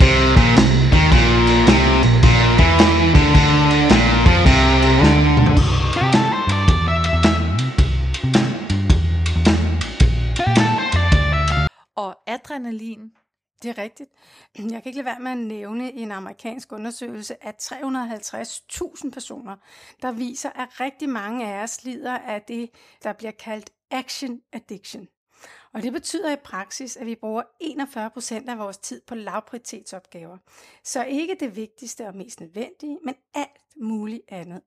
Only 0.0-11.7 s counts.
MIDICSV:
0, 0, Header, 1, 5, 480
1, 0, Start_track
1, 0, Tempo, 555042
1, 974, Time_signature, 4, 2, 24, 8
1, 10096, End_track
2, 0, Start_track
2, 0, Title_t, "Lead electric guitar"
2, 0, Program_c, 0, 29
2, 5160, Note_on_c, 0, 67, 79
2, 5302, Note_off_c, 0, 67, 0
2, 5322, Note_on_c, 0, 69, 81
2, 5463, Note_off_c, 0, 69, 0
2, 5465, Note_on_c, 0, 72, 80
2, 5614, Note_off_c, 0, 72, 0
2, 5638, Note_on_c, 0, 74, 82
2, 5936, Note_off_c, 0, 74, 0
2, 5949, Note_on_c, 0, 76, 82
2, 6096, Note_off_c, 0, 76, 0
2, 6106, Note_on_c, 0, 76, 94
2, 6355, Note_off_c, 0, 76, 0
2, 8991, Note_on_c, 0, 67, 82
2, 9138, Note_off_c, 0, 67, 0
2, 9161, Note_on_c, 0, 69, 76
2, 9322, Note_off_c, 0, 69, 0
2, 9322, Note_on_c, 0, 72, 85
2, 9475, Note_off_c, 0, 72, 0
2, 9475, Note_on_c, 0, 74, 87
2, 9776, Note_off_c, 0, 74, 0
2, 9801, Note_on_c, 0, 76, 78
2, 9943, Note_off_c, 0, 76, 0
2, 9960, Note_on_c, 0, 77, 89
2, 10096, Note_off_c, 0, 77, 0
2, 10096, End_track
3, 0, Start_track
3, 0, Title_t, "Distorted electric guitar"
3, 0, Program_c, 1, 30
3, 7, Note_on_c, 1, 48, 117
3, 311, Note_off_c, 1, 48, 0
3, 315, Note_on_c, 1, 46, 104
3, 484, Note_off_c, 1, 46, 0
3, 491, Note_on_c, 1, 48, 76
3, 740, Note_off_c, 1, 48, 0
3, 796, Note_on_c, 1, 51, 110
3, 960, Note_off_c, 1, 51, 0
3, 963, Note_on_c, 1, 46, 117
3, 1444, Note_off_c, 1, 46, 0
3, 1450, Note_on_c, 1, 48, 112
3, 1753, Note_off_c, 1, 48, 0
3, 1760, Note_on_c, 1, 46, 74
3, 1898, Note_off_c, 1, 46, 0
3, 1931, Note_on_c, 1, 46, 113
3, 2233, Note_off_c, 1, 46, 0
3, 2240, Note_on_c, 1, 52, 98
3, 2712, Note_off_c, 1, 52, 0
3, 2720, Note_on_c, 1, 50, 119
3, 2884, Note_off_c, 1, 50, 0
3, 2895, Note_on_c, 1, 50, 104
3, 3369, Note_off_c, 1, 50, 0
3, 3375, Note_on_c, 1, 46, 111
3, 3674, Note_off_c, 1, 46, 0
3, 3686, Note_on_c, 1, 53, 100
3, 3849, Note_off_c, 1, 53, 0
3, 3857, Note_on_c, 1, 48, 109
3, 4332, Note_off_c, 1, 48, 0
3, 4332, Note_on_c, 1, 50, 107
3, 4807, Note_off_c, 1, 50, 0
3, 10096, End_track
4, 0, Start_track
4, 0, Title_t, "Picked electric bass"
4, 0, Program_c, 2, 34
4, 3, Note_on_c, 2, 36, 99
4, 296, Note_off_c, 2, 36, 0
4, 316, Note_on_c, 2, 34, 97
4, 478, Note_off_c, 2, 34, 0
4, 487, Note_on_c, 2, 36, 79
4, 778, Note_off_c, 2, 36, 0
4, 795, Note_on_c, 2, 39, 99
4, 958, Note_off_c, 2, 39, 0
4, 963, Note_on_c, 2, 34, 97
4, 1415, Note_off_c, 2, 34, 0
4, 1448, Note_on_c, 2, 36, 102
4, 1739, Note_off_c, 2, 36, 0
4, 1769, Note_on_c, 2, 34, 87
4, 1922, Note_off_c, 2, 34, 0
4, 1927, Note_on_c, 2, 34, 95
4, 2218, Note_off_c, 2, 34, 0
4, 2236, Note_on_c, 2, 40, 91
4, 2686, Note_off_c, 2, 40, 0
4, 2724, Note_on_c, 2, 38, 91
4, 2882, Note_off_c, 2, 38, 0
4, 2895, Note_on_c, 2, 38, 93
4, 3340, Note_off_c, 2, 38, 0
4, 3376, Note_on_c, 2, 34, 100
4, 3663, Note_off_c, 2, 34, 0
4, 3684, Note_on_c, 2, 41, 92
4, 3841, Note_off_c, 2, 41, 0
4, 3855, Note_on_c, 2, 36, 95
4, 4300, Note_off_c, 2, 36, 0
4, 4336, Note_on_c, 2, 38, 93
4, 4781, Note_off_c, 2, 38, 0
4, 4811, Note_on_c, 2, 36, 83
4, 5095, Note_off_c, 2, 36, 0
4, 5201, Note_on_c, 2, 48, 76
4, 5423, Note_off_c, 2, 48, 0
4, 5598, Note_on_c, 2, 43, 84
4, 5756, Note_off_c, 2, 43, 0
4, 5776, Note_on_c, 2, 40, 89
4, 6136, Note_off_c, 2, 40, 0
4, 6166, Note_on_c, 2, 40, 84
4, 6558, Note_off_c, 2, 40, 0
4, 6558, Note_on_c, 2, 48, 84
4, 6638, Note_off_c, 2, 48, 0
4, 6729, Note_on_c, 2, 36, 85
4, 7015, Note_off_c, 2, 36, 0
4, 7122, Note_on_c, 2, 48, 74
4, 7345, Note_off_c, 2, 48, 0
4, 7523, Note_on_c, 2, 43, 85
4, 7679, Note_off_c, 2, 43, 0
4, 7693, Note_on_c, 2, 40, 89
4, 8055, Note_off_c, 2, 40, 0
4, 8092, Note_on_c, 2, 40, 79
4, 8486, Note_off_c, 2, 40, 0
4, 8486, Note_on_c, 2, 33, 83
4, 8563, Note_off_c, 2, 33, 0
4, 8652, Note_on_c, 2, 34, 87
4, 8937, Note_off_c, 2, 34, 0
4, 9052, Note_on_c, 2, 46, 72
4, 9271, Note_off_c, 2, 46, 0
4, 9454, Note_on_c, 2, 41, 88
4, 9606, Note_off_c, 2, 41, 0
4, 9616, Note_on_c, 2, 38, 87
4, 9977, Note_off_c, 2, 38, 0
4, 10006, Note_on_c, 2, 38, 85
4, 10096, Note_off_c, 2, 38, 0
4, 10096, End_track
5, 0, Start_track
5, 0, Title_t, "Drums"
5, 3, Note_on_c, 9, 49, 88
5, 4, Note_on_c, 9, 36, 115
5, 89, Note_off_c, 9, 49, 0
5, 90, Note_off_c, 9, 36, 0
5, 316, Note_on_c, 9, 36, 113
5, 319, Note_on_c, 9, 49, 68
5, 403, Note_off_c, 9, 36, 0
5, 405, Note_off_c, 9, 49, 0
5, 488, Note_on_c, 9, 49, 82
5, 499, Note_on_c, 9, 38, 115
5, 574, Note_off_c, 9, 49, 0
5, 586, Note_off_c, 9, 38, 0
5, 798, Note_on_c, 9, 36, 113
5, 800, Note_on_c, 9, 49, 72
5, 884, Note_off_c, 9, 36, 0
5, 887, Note_off_c, 9, 49, 0
5, 966, Note_on_c, 9, 36, 107
5, 967, Note_on_c, 9, 49, 83
5, 1053, Note_off_c, 9, 36, 0
5, 1053, Note_off_c, 9, 49, 0
5, 1271, Note_on_c, 9, 49, 67
5, 1358, Note_off_c, 9, 49, 0
5, 1442, Note_on_c, 9, 49, 79
5, 1453, Note_on_c, 9, 38, 117
5, 1528, Note_off_c, 9, 49, 0
5, 1539, Note_off_c, 9, 38, 0
5, 1753, Note_on_c, 9, 49, 57
5, 1839, Note_off_c, 9, 49, 0
5, 1925, Note_on_c, 9, 49, 81
5, 1929, Note_on_c, 9, 36, 107
5, 2012, Note_off_c, 9, 49, 0
5, 2016, Note_off_c, 9, 36, 0
5, 2233, Note_on_c, 9, 49, 60
5, 2239, Note_on_c, 9, 36, 105
5, 2319, Note_off_c, 9, 49, 0
5, 2326, Note_off_c, 9, 36, 0
5, 2410, Note_on_c, 9, 49, 77
5, 2421, Note_on_c, 9, 38, 113
5, 2496, Note_off_c, 9, 49, 0
5, 2507, Note_off_c, 9, 38, 0
5, 2724, Note_on_c, 9, 36, 111
5, 2728, Note_on_c, 9, 49, 67
5, 2811, Note_off_c, 9, 36, 0
5, 2815, Note_off_c, 9, 49, 0
5, 2894, Note_on_c, 9, 49, 81
5, 2895, Note_on_c, 9, 36, 107
5, 2980, Note_off_c, 9, 49, 0
5, 2982, Note_off_c, 9, 36, 0
5, 3204, Note_on_c, 9, 49, 57
5, 3291, Note_off_c, 9, 49, 0
5, 3368, Note_on_c, 9, 49, 84
5, 3379, Note_on_c, 9, 38, 120
5, 3454, Note_off_c, 9, 49, 0
5, 3465, Note_off_c, 9, 38, 0
5, 3684, Note_on_c, 9, 36, 108
5, 3686, Note_on_c, 9, 49, 64
5, 3770, Note_off_c, 9, 36, 0
5, 3772, Note_off_c, 9, 49, 0
5, 3857, Note_on_c, 9, 36, 108
5, 3859, Note_on_c, 9, 49, 82
5, 3943, Note_off_c, 9, 36, 0
5, 3946, Note_off_c, 9, 49, 0
5, 4172, Note_on_c, 9, 49, 65
5, 4258, Note_off_c, 9, 49, 0
5, 4351, Note_on_c, 9, 38, 59
5, 4437, Note_off_c, 9, 38, 0
5, 4646, Note_on_c, 9, 45, 96
5, 4724, Note_on_c, 9, 43, 99
5, 4732, Note_off_c, 9, 45, 0
5, 4810, Note_off_c, 9, 43, 0
5, 4814, Note_on_c, 9, 36, 99
5, 4814, Note_on_c, 9, 57, 104
5, 4900, Note_off_c, 9, 36, 0
5, 4901, Note_off_c, 9, 57, 0
5, 5126, Note_on_c, 9, 51, 65
5, 5213, Note_off_c, 9, 51, 0
5, 5296, Note_on_c, 9, 51, 83
5, 5307, Note_on_c, 9, 38, 102
5, 5382, Note_off_c, 9, 51, 0
5, 5394, Note_off_c, 9, 38, 0
5, 5614, Note_on_c, 9, 51, 67
5, 5700, Note_off_c, 9, 51, 0
5, 5776, Note_on_c, 9, 36, 106
5, 5779, Note_on_c, 9, 51, 83
5, 5862, Note_off_c, 9, 36, 0
5, 5865, Note_off_c, 9, 51, 0
5, 6087, Note_on_c, 9, 51, 64
5, 6174, Note_off_c, 9, 51, 0
5, 6253, Note_on_c, 9, 51, 85
5, 6264, Note_on_c, 9, 38, 106
5, 6339, Note_off_c, 9, 51, 0
5, 6350, Note_off_c, 9, 38, 0
5, 6560, Note_on_c, 9, 51, 69
5, 6647, Note_off_c, 9, 51, 0
5, 6732, Note_on_c, 9, 36, 101
5, 6732, Note_on_c, 9, 51, 84
5, 6818, Note_off_c, 9, 36, 0
5, 6818, Note_off_c, 9, 51, 0
5, 7040, Note_on_c, 9, 51, 62
5, 7127, Note_off_c, 9, 51, 0
5, 7209, Note_on_c, 9, 51, 86
5, 7220, Note_on_c, 9, 38, 105
5, 7295, Note_off_c, 9, 51, 0
5, 7306, Note_off_c, 9, 38, 0
5, 7520, Note_on_c, 9, 51, 59
5, 7606, Note_off_c, 9, 51, 0
5, 7694, Note_on_c, 9, 36, 108
5, 7695, Note_on_c, 9, 51, 92
5, 7780, Note_off_c, 9, 36, 0
5, 7781, Note_off_c, 9, 51, 0
5, 8006, Note_on_c, 9, 51, 73
5, 8092, Note_off_c, 9, 51, 0
5, 8173, Note_on_c, 9, 51, 87
5, 8185, Note_on_c, 9, 38, 107
5, 8260, Note_off_c, 9, 51, 0
5, 8271, Note_off_c, 9, 38, 0
5, 8484, Note_on_c, 9, 51, 79
5, 8570, Note_off_c, 9, 51, 0
5, 8646, Note_on_c, 9, 51, 93
5, 8653, Note_on_c, 9, 36, 102
5, 8732, Note_off_c, 9, 51, 0
5, 8740, Note_off_c, 9, 36, 0
5, 8959, Note_on_c, 9, 51, 68
5, 9045, Note_off_c, 9, 51, 0
5, 9128, Note_on_c, 9, 51, 96
5, 9139, Note_on_c, 9, 38, 100
5, 9214, Note_off_c, 9, 51, 0
5, 9225, Note_off_c, 9, 38, 0
5, 9444, Note_on_c, 9, 51, 64
5, 9531, Note_off_c, 9, 51, 0
5, 9615, Note_on_c, 9, 51, 88
5, 9616, Note_on_c, 9, 36, 104
5, 9702, Note_off_c, 9, 51, 0
5, 9703, Note_off_c, 9, 36, 0
5, 9924, Note_on_c, 9, 51, 65
5, 10010, Note_off_c, 9, 51, 0
5, 10096, End_track
0, 0, End_of_file